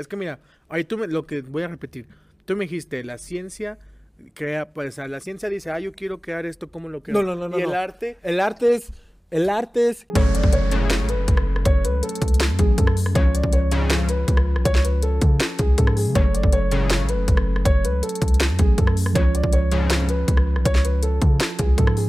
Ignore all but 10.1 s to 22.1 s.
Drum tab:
HH |x-----x-----x-----x-----x-----x-----x-----------|x-----x-----x-x-x-x-x-x-x-----x-----x-----o-----|x-----x-----x-----x-----x-----x-----x-----------|x-----x-----x-----x-----x-----x-----x-----o-----|
SD |------------------------o--------------r-----r--|------------------------o--------------r-----r--|------------------------o--------------r-----r--|---o--------------------o--------------r--------|
BD |o--------o--------------------------o-----------|o-----------------o-----------o-----o-----------|o--------o--------------------------o-----------|o-----------------o-----------o-----o-----------|

HH |x-----x-----x-----x-----x-----x-----x-----------|x-----x-----x-x-x-x-x-x-x-----x-----x-----o-----|x-----x-----x-----x-----x-----x-----x-----------|x-----x-----x-----x-----x-----x-----x-----o-----|
SD |------------------------o--------------r-----r--|------------------------o--------------r-----r--|------------------------o--------------r-----r--|---o--------------------o--------------r--------|
BD |o--------o--------------------------o-----------|o-----------------o-----------o-----o-----------|o--------o--------------------------o-----------|o-----------------o-----------o-----o-----------|